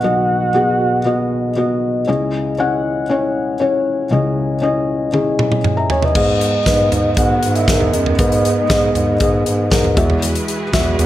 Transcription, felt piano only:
0.00 0.04 B1 soft
0.00 2.04 B1 medium
0.00 0.04 B2 medium
0.00 2.04 B2 medium
0.00 0.03 B3 medium
0.00 0.48 B3 medium
0.00 0.04 F#4 medium
0.00 0.48 F#4 soft
0.00 2.09 B4 medium
0.00 0.04 D#5 medium
0.04 0.48 D#5 medium
0.54 0.99 B3 medium
0.54 0.99 F#4 medium
0.54 0.99 G#4 medium
1.05 1.50 B3 medium
1.05 1.50 F#4 medium
1.05 1.50 D#5 medium
1.56 2.01 B3 medium
1.56 2.01 F#4 medium
1.56 2.01 D#5 medium
2.07 4.08 C#2 medium
2.07 4.08 C#3 medium
2.07 2.52 C#4 medium
2.07 2.52 E4 medium
2.07 2.52 D#5 medium
2.58 3.03 C#4 medium
2.58 3.03 E4 medium
2.58 3.03 F#5 medium
3.09 3.54 C#4 medium
3.09 3.54 E4 medium
3.09 3.54 C#5 medium
3.60 4.04 C#4 medium
3.60 4.05 E4 medium
3.60 4.05 C#5 medium
4.11 6.11 C#2 medium
4.11 6.11 C#3 medium
4.11 4.55 C#4 medium
4.11 4.55 E4 medium
4.11 4.56 D#5 medium
4.62 5.06 C#4 medium
4.62 5.07 E4 medium
4.62 5.07 D#5 medium
5.13 5.57 C#4 medium
5.13 5.57 E4 medium
5.13 5.58 G#4 medium
5.77 5.89 E5 soft
5.77 5.89 A#5 medium
5.90 6.02 D#5 soft
5.90 6.02 G#5 medium
6.03 6.27 B4 soft
6.03 6.27 E5 soft
6.15 6.88 G#2 medium
6.15 6.59 B3 medium
6.15 6.59 G#4 medium
6.15 6.60 D#5 medium
6.65 7.10 B3 medium
6.65 7.10 G#4 medium
6.65 7.11 B4 medium
7.17 7.61 B3 medium
7.17 7.61 G#4 medium
7.17 7.62 D#5 medium
7.67 8.12 B3 medium
7.67 8.12 G#4 medium
7.67 8.13 A#4 medium
8.19 8.91 G#2 medium
8.19 8.63 B3 medium
8.19 8.63 G#4 medium
8.19 8.63 B4 medium
8.69 9.13 B3 medium
8.69 9.14 G#4 medium
8.69 9.14 D#5 medium
9.20 9.65 B3 medium
9.20 9.65 G#4 medium
9.20 9.65 D#5 medium
9.71 9.97 B3 medium
9.71 9.97 G#4 medium
9.71 9.97 A#4 medium
9.96 10.69 E3 medium
9.96 10.63 G#3 medium
9.96 10.63 F#4 medium
9.96 10.63 E5 medium
10.72 11.05 G#3 medium
10.72 11.05 F#4 medium
10.72 11.05 E5 medium

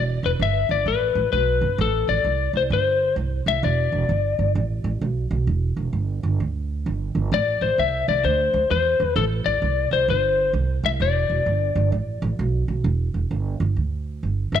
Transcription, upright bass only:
0.00 0.22 E1 medium
0.23 0.39 E1 medium
0.40 0.68 G1 medium
0.69 0.85 G1 medium
0.86 1.14 A1 medium
1.15 1.31 A1 medium
1.33 1.61 B1 medium
1.61 1.77 G1 medium
1.78 2.06 A1 loud
2.08 2.24 A1 medium
2.24 2.53 C2 medium
2.53 2.70 C2 medium
2.70 3.15 G1 medium
3.16 3.45 C2 medium
3.46 3.62 C2 medium
3.63 3.91 E1 medium
3.92 4.08 E1 medium
4.09 4.37 G1 medium
4.39 4.55 G1 medium
4.55 4.83 A1 medium
4.84 5.00 A1 medium
5.01 5.30 B1 medium
5.31 5.47 B1 medium
5.47 5.75 E1 medium
5.77 5.92 E1 medium
5.93 6.21 G1 medium
6.23 6.39 G1 medium
6.40 6.84 D2 medium
6.86 7.14 G1 medium
7.15 7.31 G1 medium
7.32 7.60 A1 medium
7.61 7.77 A1 medium
7.78 8.06 C2 medium
8.08 8.23 C2 medium
8.24 8.52 D2 medium
8.54 8.70 D2 medium
8.70 8.98 E2 medium
9.00 9.15 E2 medium
9.16 9.44 A1 loud
9.46 9.61 A1 medium
9.62 9.90 C2 medium
9.91 10.07 C2 medium
10.08 10.53 G1 medium
10.53 10.82 C2 medium
10.83 10.99 C2 medium
11.00 11.29 E1 medium
11.30 11.45 E1 medium
11.46 11.75 G1 medium
11.75 11.91 G1 medium
11.92 12.21 A1 medium
12.22 12.38 A1 medium
12.39 12.67 B1 medium
12.68 12.84 B1 medium
12.84 13.13 E1 medium
13.14 13.30 E1 medium
13.31 13.59 G1 medium
13.60 13.76 G1 medium
13.76 14.21 D2 medium
14.23 14.52 G1 medium
14.52 14.60 G1 medium

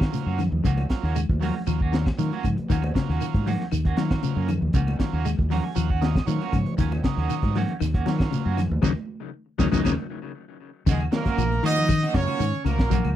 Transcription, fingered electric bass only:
0.26 0.47 F#2 medium
0.52 0.62 D#2 medium
0.65 0.85 C#2 medium
1.03 1.24 D#2 medium
1.29 1.50 D#2 medium
1.67 2.09 D#2 medium
2.18 2.29 D#3 medium
2.44 2.55 G#2 medium
2.59 muted fingered electric bass stroke soft
2.70 2.91 D#2 loud
3.09 3.19 D#2 medium
3.34 3.55 G#2 medium
3.72 3.93 D#2 medium
3.98 4.19 D#3 medium
4.36 4.57 F#2 medium
4.62 4.72 D#2 medium
4.74 4.95 C#2 medium
4.99 muted fingered electric bass stroke soft
5.13 5.34 D#2 medium
5.38 5.59 D#2 medium
5.77 6.18 D#2 medium
6.27 6.38 D#3 medium
6.53 6.64 G#2 medium
6.67 muted fingered electric bass stroke soft
6.78 6.99 D#2 loud
7.17 7.28 D#2 medium
7.43 7.64 G#2 medium
7.81 8.02 D#2 medium
8.07 8.28 D#3 medium
8.46 8.67 F#2 medium
8.71 8.81 D#2 medium
8.83 8.93 D#2 medium
9.59 9.70 D#2 medium
9.73 9.82 D#2 medium
9.85 9.95 D#2 loud
10.86 11.08 D#2 medium
11.38 11.59 A#1 loud
11.64 12.05 D#3 medium
12.14 12.25 F#2 medium
12.40 12.51 G#2 medium
12.65 12.79 C#2 medium
12.79 13.00 A#1 medium
13.05 13.16 C#2 medium

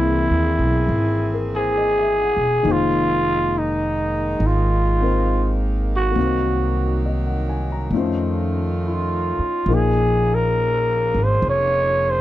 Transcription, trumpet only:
0.00 1.48 E4 medium
1.55 2.73 G#4 medium
2.72 3.60 F4 medium
3.58 4.48 D#4 medium
4.46 5.55 F4 medium
5.96 7.04 F#4 medium
8.86 9.75 F4 medium
9.74 10.36 G#4 medium
10.34 11.25 A#4 medium
11.23 11.47 C5 medium
11.50 12.11 C#5 medium
12.10 12.20 C5 medium

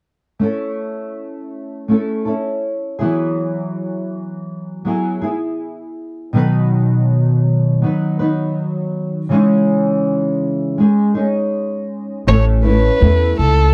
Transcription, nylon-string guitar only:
0.39 1.87 A3 medium
0.39 1.88 C#4 medium
0.39 1.89 E4 medium
0.39 1.90 A4 medium
1.88 2.26 A3 soft
1.88 2.26 C#4 soft
1.88 2.26 E4 soft
1.88 2.24 A4 medium
2.25 3.01 C#4 soft
2.25 3.00 E4 soft
2.25 2.98 A4 soft
2.99 4.87 E3 soft
2.99 4.84 F#3 soft
2.99 4.86 B3 medium
2.99 4.85 E4 medium
2.99 4.85 G#4 medium
4.85 5.22 F#3 soft
4.85 5.23 B3 soft
4.85 5.22 E4 soft
4.85 5.20 G#4 medium
5.21 6.34 B3 soft
5.21 6.34 E4 soft
5.21 6.34 G#4 soft
6.33 7.82 B2 medium
6.33 9.30 D#3 medium
6.33 7.81 F#3 medium
6.33 7.81 B3 medium
6.33 7.83 D#4 medium
6.33 7.83 B4 medium
7.82 8.19 F#3 medium
7.82 8.20 B3 soft
7.82 8.19 D#4 medium
7.82 8.18 B4 medium
8.19 9.31 F#3 soft
8.19 9.31 B3 soft
8.19 9.32 D#4 soft
8.19 9.31 B4 soft
9.29 10.78 C#3 medium
9.29 10.83 E3 medium
9.29 10.77 G#3 medium
9.29 10.79 C#4 medium
9.29 10.78 D#4 medium
9.29 10.79 G#4 medium
10.78 11.16 G#3 medium
10.78 11.15 C#4 soft
10.78 11.14 D#4 medium
10.78 11.13 G#4 medium
11.14 12.27 G#3 soft
11.14 12.27 C#4 soft
11.14 12.27 D#4 soft
11.14 12.26 G#4 soft
12.27 12.64 A2 medium
12.27 12.64 E3 medium
12.27 12.64 A3 medium
12.27 12.64 C#4 medium
12.27 12.63 E4 medium
12.27 12.62 A4 medium
12.63 12.99 A3 soft
12.63 13.00 C#4 soft
12.63 13.01 E4 soft
12.63 13.01 A4 soft
13.00 13.74 A3 soft
13.00 13.74 C#4 soft
13.00 13.74 E4 soft
13.00 13.74 A4 soft

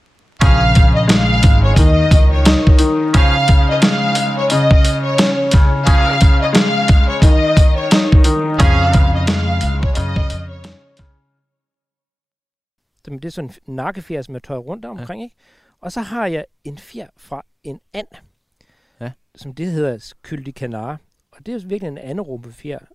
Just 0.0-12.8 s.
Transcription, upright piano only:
0.42 0.75 C#3 medium
0.77 1.78 C#3 medium
1.07 1.77 G#3 medium
1.78 2.78 D#3 medium
2.47 3.15 D#4 medium
2.79 3.14 D#3 medium
3.15 3.47 C#3 loud
3.49 4.50 C#3 medium
3.82 4.50 G#3 medium
4.51 5.52 C#3 medium
5.20 5.87 C#4 medium
5.54 5.86 C#3 medium
5.88 6.21 C#3 medium
6.22 7.24 C#3 medium
6.53 7.22 G#3 medium
7.23 8.23 D#3 medium
7.92 8.60 D#4 medium
8.25 8.59 D#3 medium
8.60 8.93 C#3 medium
8.94 9.95 C#3 medium
9.27 9.96 G#3 medium
9.97 10.98 C#3 medium
10.65 11.33 C#4 medium
10.99 11.33 C#3 medium

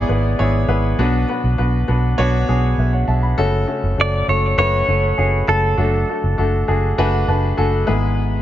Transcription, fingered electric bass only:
0.09 0.33 G#1 medium
0.39 0.64 G#1 medium
0.68 0.93 G#1 medium
0.98 1.23 B1 medium
1.44 1.56 B1 medium
1.59 1.83 B1 medium
1.89 2.13 B1 medium
2.19 2.43 B1 medium
2.49 2.73 B1 medium
2.78 3.03 B1 medium
3.08 3.33 B1 medium
3.38 3.63 F#1 medium
3.83 3.96 F#1 medium
3.98 4.23 F#1 medium
4.28 4.53 F#1 medium
4.58 4.83 F#1 medium
4.88 5.13 F#1 medium
5.18 5.43 F#1 medium
5.48 5.73 F#1 medium
5.78 6.03 F#1 medium
6.23 6.36 F#1 medium
6.39 6.63 F#1 medium
6.68 6.93 F#1 medium
6.98 7.23 F#1 medium
7.28 7.53 F#1 medium
7.58 7.83 F#1 medium
7.88 8.38 G#1 medium

